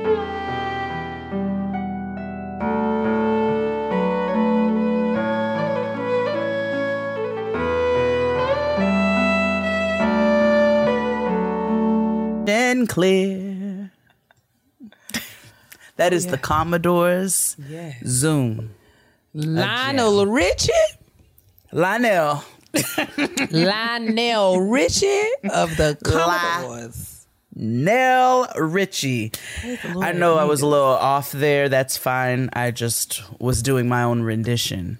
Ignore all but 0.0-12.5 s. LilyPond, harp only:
<<
  \new Staff \with { instrumentName = "Harp" } { \time 6/8 \key d \major \tempo 4. = 48 r2 fis''8 e''8 | r2. | r2. | r2. |
r2. | }
  \new Staff \with { instrumentName = "Harp" } { \clef bass \time 6/8 \key d \major e,8 b,8 e8 g4. | d,8 a,8 d8 fis8 a4 | a,8 e8 cis'8 e'8 cis'4 | e,8 b,8 d8 g8 b4 |
d,8 a,8 d8 fis8 a4 | }
>>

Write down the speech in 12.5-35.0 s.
and clear. That is oh, the Commodore's Yes. Zoom. Lionel Richie, Lionel. Lionel Richie of the Commodores. Nell Richie. I know I was a little off there. That's fine. I just was doing my own rendition.